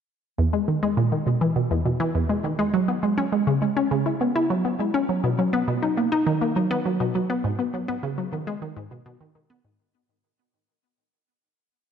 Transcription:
0.38 E2
0.53 G#3
0.68 D#3
0.83 G#3
0.97 A#2
1.12 D#3
1.27 B2
1.41 E3
1.56 B2
1.71 E2
1.85 B2
2.00 E3
2.15 E2
2.29 G#3
2.44 D#3
2.59 G#3
2.74 F#3
2.88 B3
3.03 G#3
3.18 C#4
3.32 G#3
3.47 C#3
3.62 G#3
3.77 C#4
3.91 C#3
4.06 E4
4.21 B3
4.36 E4
4.50 F#3
4.65 B3
4.79 G#3
4.94 C#4
5.09 F#3
5.24 B2
5.39 F#3
5.53 B3
5.68 B2
5.83 D#4
5.97 A#3
6.12 D#4
6.27 D#3
6.41 A#3
6.56 F#3
6.71 B3
6.86 F#3
7.00 B2
7.15 F#3
7.30 B3
7.44 G#2
7.59 B3
7.74 F#3
7.88 B3
8.03 C#3
8.18 F#3
8.32 D#3
8.47 G#3
8.62 D#3
8.77 G#2
8.91 B2
9.06 B2
9.21 D#3
9.35 D#3
9.50 B3
9.65 G#2

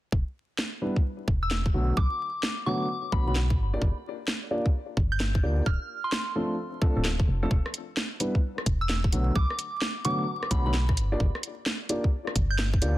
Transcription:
0.12 E1, kick
0.59 snare
0.82 G3 B3 D4 E4 B4
0.96 kick
1.28 E1, kick
1.43 E6
1.51 snare
1.66 kick
1.74 B1 D3 F#3 A3 B3 F#4
1.97 B1 D6, kick
2.43 snare
2.66 D3 F#3 A3 B3 F#4 D6
3.12 B1 D3 F#3 A3 B3 F#4 B5, kick
3.27 D3 F#3 A3 B3 F#4 B5
3.35 snare
3.50 kick
3.58 G1
3.74 A#3 D4 F4 G4 D5
3.82 G1, kick
4.28 snare
4.51 A#3 D4 F4 G4 D5
4.66 kick
4.97 G1, kick
5.12 G6
5.20 snare
5.35 kick
5.43 D2 A#3 D4 F4 G4 D5
5.66 D1 F6, kick
6.04 C6
6.12 snare
6.36 F3 A3 C4 D4 A4
6.82 F3 A3 C4 D4 A4, kick
6.97 D1 F3 A3 C4 D4 A4
7.05 snare
7.20 kick
7.28 F1
7.43 F3 A3 C4 D4 A4
7.51 E1, kick
7.66 cross-stick
7.74 closed hi-hat
7.97 snare
8.20 G3 B3 D4 E4 B4, closed hi-hat
8.35 kick
8.58 cross-stick
8.66 E1, kick, closed hi-hat
8.81 E6
8.89 snare
9.04 kick
9.12 B1 D3 F#3 A3 B3 F#4, closed hi-hat
9.36 B1 D6, kick
9.50 cross-stick
9.59 closed hi-hat
9.82 snare
10.05 D3 F#3 A3 B3 F#4 D6, closed hi-hat
10.43 cross-stick
10.51 B1 D3 F#3 A3 B3 F#4 B5, kick, closed hi-hat
10.66 D3 F#3 A3 B3 F#4 B5
10.74 snare
10.89 kick, cross-stick
10.97 G1, closed hi-hat
11.12 A#3 D4 F4 G4 D5
11.20 G1, kick
11.35 cross-stick
11.43 closed hi-hat
11.66 snare
11.89 A#3 D4 F4 G4 D5, closed hi-hat
12.04 kick
12.27 cross-stick
12.36 G1, kick, closed hi-hat
12.50 G6
12.59 snare
12.73 kick
12.82 D2 A#3 D4 F4 G4 D5, closed hi-hat

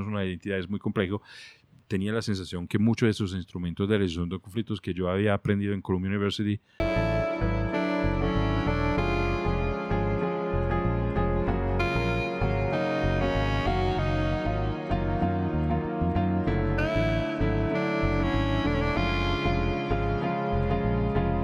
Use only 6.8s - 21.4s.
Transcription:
Already playing: F#3 D4 E4 A4
6.80 E4
6.95 A1 F#3 D4 E4 A4
7.40 G#1 F#3 D4 E4 B4
7.72 F#3 D4 E4 A4
8.03 F#1
8.13 D4
8.20 D3 F#3 C#4 E4 A4
8.35 G#1
8.66 E1 F#3 D4 E4 A4
8.96 F#1 F3 G#3 C#4 F4 G#4
9.44 F1 F3 G#3 C#4 G#4
9.90 G#1 F3 G#3 C#4 G#4
10.21 F3 G#3 C#4 G#4
10.53 F1
10.70 F3 G#3 C#4 G#4
10.84 A#1
11.15 F1 F3 G#3 C#4 G#4
11.47 F#1 C#3 F#3 A#3 F#4
11.80 F4
11.95 A#1 C#3 F#3 A#3 A#4
12.40 G#1 C#3 F#3 A#3 F#4
12.71 C#3 F#3 A#3 D#4 F#4
13.03 F#1
13.20 C#3 F#3 A#3 C#4 F#4
13.34 G#1
13.66 F#1 D#3 F#3 A#3 F#4 F5
13.96 F#1 D#4
14.45 G#1 D#3 F#3 A#3 F4
14.89 F#1 D#3 F#3 A#3 F4
15.21 F#2 D#3 F#3 A#3 F4
15.53 D#2
15.69 D#3 F#3 A#3 F4
15.84 muted fretless electric bass stroke
16.01 F2
16.15 F#2 D#3 F#3 A#3 F4
16.46 F#1 D3 F#3 A3 E4
16.78 E4
16.95 A1 D3 F#3 A3 E4
17.40 G#1 D3 F#3 A3 E4
17.70 D3 F#3 A3 E4
17.75 D4
18.02 F#1
18.19 D3 F#3 A3 C#4 E4
18.33 G#1
18.64 E1 D3 F#3 A3 D4 E4
18.74 C#4
18.81 D4
18.95 F#1 C#3 F3 G#3 F4
19.44 F1 C#3 F3 G#3 F4
19.90 G#1 C#3 F3 G#3 F4
20.21 C#3 F3 G#3 F4
20.52 F1
20.70 C#3 F3 G#3 F4
20.84 A#1
21.15 F1 C#3 F3 G#3 F4

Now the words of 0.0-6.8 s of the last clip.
una identidad, es muy complejo, tenía la sensación que muchos de esos instrumentos de resolución de conflictos que yo había aprendido en Columbia University